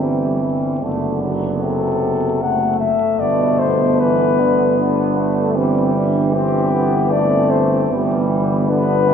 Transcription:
0, 0, Header, 1, 6, 480
1, 0, Start_track
1, 0, Key_signature, 1, "major"
1, 0, Tempo, 797872
1, 486, Time_signature, 3, 2, 24, 8
1, 2400, Tempo, 783290
1, 5554, End_track
2, 0, Start_track
2, 0, Title_t, "Flugelhorn"
2, 0, Program_c, 0, 56
2, 0, Note_on_c, 0, 67, 45
2, 242, Note_off_c, 0, 67, 0
2, 966, Note_on_c, 0, 69, 49
2, 1457, Note_on_c, 0, 78, 56
2, 1466, Note_off_c, 0, 69, 0
2, 1680, Note_off_c, 0, 78, 0
2, 1683, Note_on_c, 0, 76, 53
2, 1925, Note_on_c, 0, 74, 59
2, 1934, Note_off_c, 0, 76, 0
2, 2161, Note_on_c, 0, 72, 56
2, 2170, Note_off_c, 0, 74, 0
2, 2408, Note_on_c, 0, 71, 56
2, 2417, Note_off_c, 0, 72, 0
2, 3123, Note_off_c, 0, 71, 0
2, 3834, Note_on_c, 0, 67, 65
2, 4316, Note_on_c, 0, 74, 72
2, 4325, Note_off_c, 0, 67, 0
2, 4556, Note_on_c, 0, 72, 56
2, 4565, Note_off_c, 0, 74, 0
2, 4799, Note_off_c, 0, 72, 0
2, 5272, Note_on_c, 0, 71, 69
2, 5554, Note_off_c, 0, 71, 0
2, 5554, End_track
3, 0, Start_track
3, 0, Title_t, "French horn section"
3, 0, Program_c, 1, 60
3, 0, Note_on_c, 1, 60, 31
3, 475, Note_off_c, 1, 60, 0
3, 479, Note_on_c, 1, 59, 37
3, 1426, Note_off_c, 1, 59, 0
3, 1458, Note_on_c, 1, 57, 38
3, 1918, Note_off_c, 1, 57, 0
3, 1927, Note_on_c, 1, 59, 45
3, 3357, Note_on_c, 1, 60, 49
3, 3360, Note_off_c, 1, 59, 0
3, 3593, Note_on_c, 1, 62, 46
3, 3597, Note_off_c, 1, 60, 0
3, 3833, Note_off_c, 1, 62, 0
3, 3840, Note_on_c, 1, 60, 40
3, 4207, Note_off_c, 1, 60, 0
3, 4311, Note_on_c, 1, 60, 43
3, 4788, Note_off_c, 1, 60, 0
3, 4796, Note_on_c, 1, 59, 49
3, 5019, Note_off_c, 1, 59, 0
3, 5026, Note_on_c, 1, 59, 48
3, 5266, Note_on_c, 1, 62, 41
3, 5269, Note_off_c, 1, 59, 0
3, 5554, Note_off_c, 1, 62, 0
3, 5554, End_track
4, 0, Start_track
4, 0, Title_t, "Trombone section"
4, 0, Program_c, 2, 61
4, 2, Note_on_c, 2, 55, 37
4, 238, Note_off_c, 2, 55, 0
4, 245, Note_on_c, 2, 55, 34
4, 482, Note_off_c, 2, 55, 0
4, 494, Note_on_c, 2, 57, 38
4, 731, Note_off_c, 2, 57, 0
4, 733, Note_on_c, 2, 54, 33
4, 1452, Note_off_c, 2, 54, 0
4, 1456, Note_on_c, 2, 57, 38
4, 2775, Note_off_c, 2, 57, 0
4, 2879, Note_on_c, 2, 59, 49
4, 3114, Note_off_c, 2, 59, 0
4, 3117, Note_on_c, 2, 57, 43
4, 3356, Note_off_c, 2, 57, 0
4, 3357, Note_on_c, 2, 55, 44
4, 3834, Note_on_c, 2, 60, 45
4, 3839, Note_off_c, 2, 55, 0
4, 4070, Note_on_c, 2, 59, 49
4, 4079, Note_off_c, 2, 60, 0
4, 4315, Note_on_c, 2, 57, 46
4, 4318, Note_off_c, 2, 59, 0
4, 4800, Note_off_c, 2, 57, 0
4, 4800, Note_on_c, 2, 55, 42
4, 5271, Note_off_c, 2, 55, 0
4, 5273, Note_on_c, 2, 59, 43
4, 5554, Note_off_c, 2, 59, 0
4, 5554, End_track
5, 0, Start_track
5, 0, Title_t, "Euphonium"
5, 0, Program_c, 3, 58
5, 6, Note_on_c, 3, 52, 30
5, 490, Note_off_c, 3, 52, 0
5, 498, Note_on_c, 3, 50, 32
5, 976, Note_on_c, 3, 48, 40
5, 985, Note_off_c, 3, 50, 0
5, 1763, Note_off_c, 3, 48, 0
5, 1934, Note_on_c, 3, 47, 39
5, 2383, Note_off_c, 3, 47, 0
5, 2411, Note_on_c, 3, 52, 50
5, 2648, Note_on_c, 3, 50, 43
5, 2657, Note_off_c, 3, 52, 0
5, 2879, Note_off_c, 3, 50, 0
5, 2883, Note_on_c, 3, 50, 42
5, 3360, Note_on_c, 3, 52, 47
5, 3369, Note_off_c, 3, 50, 0
5, 4795, Note_off_c, 3, 52, 0
5, 4799, Note_on_c, 3, 52, 44
5, 5284, Note_on_c, 3, 50, 57
5, 5293, Note_off_c, 3, 52, 0
5, 5519, Note_on_c, 3, 48, 47
5, 5528, Note_off_c, 3, 50, 0
5, 5554, Note_off_c, 3, 48, 0
5, 5554, End_track
6, 0, Start_track
6, 0, Title_t, "Tuba"
6, 0, Program_c, 4, 58
6, 0, Note_on_c, 4, 31, 33
6, 464, Note_off_c, 4, 31, 0
6, 492, Note_on_c, 4, 30, 38
6, 1739, Note_off_c, 4, 30, 0
6, 1925, Note_on_c, 4, 31, 42
6, 4780, Note_off_c, 4, 31, 0
6, 4801, Note_on_c, 4, 31, 55
6, 5554, Note_off_c, 4, 31, 0
6, 5554, End_track
0, 0, End_of_file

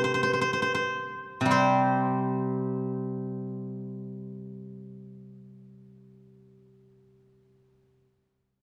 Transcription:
0, 0, Header, 1, 2, 480
1, 0, Start_track
1, 0, Tempo, 953895
1, 217, Tempo, 1079137
1, 697, Time_signature, 2, 2, 24, 8
1, 697, Tempo, 1134216
1, 1177, Tempo, 1090909
1, 2617, Tempo, 1127820
1, 3767, End_track
2, 0, Start_track
2, 0, Title_t, "Guzheng"
2, 0, Program_c, 0, 107
2, 0, Note_on_c, 0, 48, 47
2, 0, Note_on_c, 0, 67, 58
2, 0, Note_on_c, 0, 70, 56
2, 20, Note_on_c, 0, 72, 42
2, 69, Note_off_c, 0, 72, 0
2, 71, Note_on_c, 0, 72, 35
2, 113, Note_off_c, 0, 72, 0
2, 115, Note_on_c, 0, 72, 37
2, 166, Note_off_c, 0, 72, 0
2, 168, Note_on_c, 0, 72, 32
2, 206, Note_off_c, 0, 72, 0
2, 208, Note_on_c, 0, 72, 38
2, 215, Note_off_c, 0, 48, 0
2, 260, Note_off_c, 0, 72, 0
2, 261, Note_on_c, 0, 72, 33
2, 300, Note_off_c, 0, 72, 0
2, 301, Note_on_c, 0, 72, 38
2, 355, Note_off_c, 0, 72, 0
2, 357, Note_on_c, 0, 72, 35
2, 530, Note_off_c, 0, 67, 0
2, 592, Note_off_c, 0, 70, 0
2, 652, Note_on_c, 0, 48, 31
2, 672, Note_on_c, 0, 55, 33
2, 695, Note_on_c, 0, 60, 32
2, 697, Note_off_c, 0, 72, 0
2, 698, Note_on_c, 0, 72, 45
2, 2104, Note_off_c, 0, 72, 0
2, 2910, Note_off_c, 0, 60, 0
2, 3299, Note_off_c, 0, 55, 0
2, 3520, Note_off_c, 0, 48, 0
2, 3767, End_track
0, 0, End_of_file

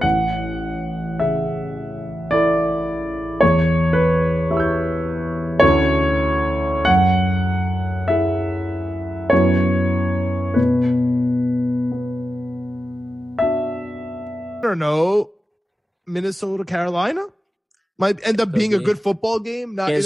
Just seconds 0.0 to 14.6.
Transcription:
0, 0, Header, 1, 2, 480
1, 0, Start_track
1, 0, Key_signature, 2, "minor"
1, 0, Tempo, 1183432
1, 15, Time_signature, 3, 2, 24, 8
1, 494, Tempo, 1100917
1, 2414, Tempo, 1265823
1, 2894, Tempo, 1212121
1, 3854, Tempo, 1257862
1, 4334, Tempo, 1339286
1, 4814, Tempo, 1477833
1, 5294, Tempo, 1354402
1, 5735, End_track
2, 0, Start_track
2, 0, Title_t, "Grand piano"
2, 0, Program_c, 0, 0
2, 0, Control_c, 0, 64, 127
2, 6, Note_on_c, 0, 78, 77
2, 14, Note_on_c, 0, 33, 40
2, 22, Control_c, 0, 64, 0
2, 104, Control_c, 0, 64, 127
2, 485, Note_on_c, 0, 76, 54
2, 489, Note_off_c, 0, 78, 0
2, 489, Note_on_c, 0, 49, 33
2, 969, Note_on_c, 0, 74, 76
2, 974, Note_off_c, 0, 76, 0
2, 977, Note_on_c, 0, 64, 38
2, 981, Note_on_c, 0, 69, 38
2, 1261, Note_off_c, 0, 49, 0
2, 1436, Note_off_c, 0, 33, 0
2, 1436, Note_off_c, 0, 64, 0
2, 1438, Note_off_c, 0, 69, 0
2, 1448, Note_on_c, 0, 73, 73
2, 1450, Note_off_c, 0, 74, 0
2, 1457, Note_on_c, 0, 40, 43
2, 1460, Control_c, 0, 64, 0
2, 1516, Control_c, 0, 64, 127
2, 1677, Note_on_c, 0, 71, 70
2, 1689, Note_off_c, 0, 73, 0
2, 1927, Note_on_c, 0, 67, 35
2, 1929, Note_on_c, 0, 64, 35
2, 1929, Note_on_c, 0, 76, 28
2, 1938, Note_on_c, 0, 85, 31
2, 1954, Note_on_c, 0, 88, 29
2, 1967, Note_on_c, 0, 91, 27
2, 2395, Note_off_c, 0, 67, 0
2, 2396, Note_off_c, 0, 64, 0
2, 2396, Note_off_c, 0, 76, 0
2, 2397, Note_off_c, 0, 40, 0
2, 2400, Note_off_c, 0, 85, 0
2, 2403, Note_on_c, 0, 73, 86
2, 2405, Note_off_c, 0, 71, 0
2, 2408, Note_off_c, 0, 88, 0
2, 2412, Note_on_c, 0, 57, 38
2, 2412, Note_on_c, 0, 64, 37
2, 2412, Note_on_c, 0, 66, 36
2, 2413, Note_on_c, 0, 38, 49
2, 2415, Note_off_c, 0, 91, 0
2, 2417, Note_on_c, 0, 61, 38
2, 2420, Control_c, 0, 64, 0
2, 2479, Control_c, 0, 64, 127
2, 2878, Note_off_c, 0, 57, 0
2, 2879, Note_off_c, 0, 38, 0
2, 2879, Note_on_c, 0, 78, 88
2, 2880, Note_off_c, 0, 61, 0
2, 2880, Note_off_c, 0, 64, 0
2, 2880, Note_off_c, 0, 66, 0
2, 2888, Note_on_c, 0, 42, 44
2, 2889, Note_off_c, 0, 73, 0
2, 2900, Control_c, 0, 64, 0
2, 2956, Control_c, 0, 64, 127
2, 3363, Note_off_c, 0, 78, 0
2, 3365, Note_on_c, 0, 76, 66
2, 3371, Note_on_c, 0, 64, 29
2, 3375, Note_on_c, 0, 68, 33
2, 3835, Note_off_c, 0, 42, 0
2, 3839, Note_off_c, 0, 64, 0
2, 3840, Note_off_c, 0, 68, 0
2, 3848, Note_on_c, 0, 73, 70
2, 3851, Note_off_c, 0, 76, 0
2, 3857, Note_on_c, 0, 59, 32
2, 3859, Note_on_c, 0, 42, 42
2, 3859, Note_on_c, 0, 64, 32
2, 3859, Note_on_c, 0, 66, 33
2, 3860, Note_on_c, 0, 61, 31
2, 3861, Control_c, 0, 64, 0
2, 3929, Control_c, 0, 64, 127
2, 4321, Note_off_c, 0, 59, 0
2, 4322, Note_off_c, 0, 42, 0
2, 4322, Note_off_c, 0, 61, 0
2, 4323, Note_on_c, 0, 71, 55
2, 4325, Note_off_c, 0, 64, 0
2, 4325, Note_off_c, 0, 66, 0
2, 4331, Note_on_c, 0, 47, 40
2, 4332, Note_off_c, 0, 73, 0
2, 4341, Control_c, 0, 64, 0
2, 4416, Control_c, 0, 64, 127
2, 4816, Note_on_c, 0, 59, 26
2, 5290, Note_off_c, 0, 71, 0
2, 5294, Note_on_c, 0, 76, 64
2, 5306, Note_on_c, 0, 62, 29
2, 5307, Note_on_c, 0, 66, 29
2, 5588, Note_off_c, 0, 59, 0
2, 5735, Note_off_c, 0, 47, 0
2, 5735, Note_off_c, 0, 62, 0
2, 5735, Note_off_c, 0, 66, 0
2, 5735, Note_off_c, 0, 76, 0
2, 5735, End_track
0, 0, End_of_file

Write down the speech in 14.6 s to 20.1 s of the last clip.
don't know. Minnesota, Carolina might end up being a good football game. Not, you Kansas